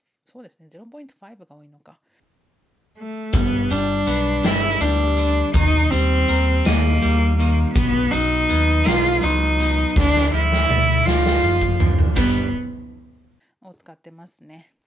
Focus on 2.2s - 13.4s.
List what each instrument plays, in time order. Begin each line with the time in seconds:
2.98 cello A3
3.33 picked electric bass G1, clean electric guitar G2, cello B3, kick, closed hi-hat
3.70 picked electric bass G1, clean electric guitar G3, cello D4, closed hi-hat
4.07 picked electric bass B1, clean electric guitar B3, closed hi-hat
4.43 picked electric bass G1, clean electric guitar D4, cello E4, snare, closed hi-hat
4.80 picked electric bass D2, clean electric guitar G3, cello D4, closed hi-hat
5.17 clean electric guitar D3, closed hi-hat
5.54 picked electric bass D#2, clean electric guitar D#3, cello D#4, kick, closed hi-hat
5.91 picked electric bass D#2, clean electric guitar G3, cello C4, closed hi-hat
6.28 picked electric bass D#2, clean electric guitar A#3, closed hi-hat
6.65 picked electric bass D#2, cello A#3, clean electric guitar D#4, snare, closed hi-hat
7.02 picked electric bass D#2, clean electric guitar G3, closed hi-hat
7.38 clean electric guitar D#3, cello A#3, closed hi-hat
7.73 picked electric bass B1, clean electric guitar B2, cello B3, kick, closed hi-hat
8.11 picked electric bass B1, clean electric guitar F#3, cello D#4, closed hi-hat
8.49 picked electric bass D#2, clean electric guitar B3, closed hi-hat
8.84 picked electric bass B1, clean electric guitar D#4, cello F4, snare, closed hi-hat
9.21 picked electric bass C#2, clean electric guitar F#3, cello D#4, closed hi-hat
9.59 clean electric guitar B2, closed hi-hat
9.96 picked electric bass D2, clean electric guitar D3, cello D4, kick, snare
10.16 snare
10.33 picked electric bass D2, clean electric guitar F3, cello E4
10.52 snare
10.69 picked electric bass D2, clean electric guitar A3, mid tom
11.06 picked electric bass D2, clean electric guitar D4, cello F4, snare
11.26 snare
11.43 picked electric bass F#1, clean electric guitar F3
11.62 kick
11.80 clean electric guitar D3, floor tom
11.99 floor tom
12.15 picked electric bass G1, clean electric guitar G2 D3 G3 B3 D4, cello B3, kick, splash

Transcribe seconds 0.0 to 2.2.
そうですね0.5が多いのか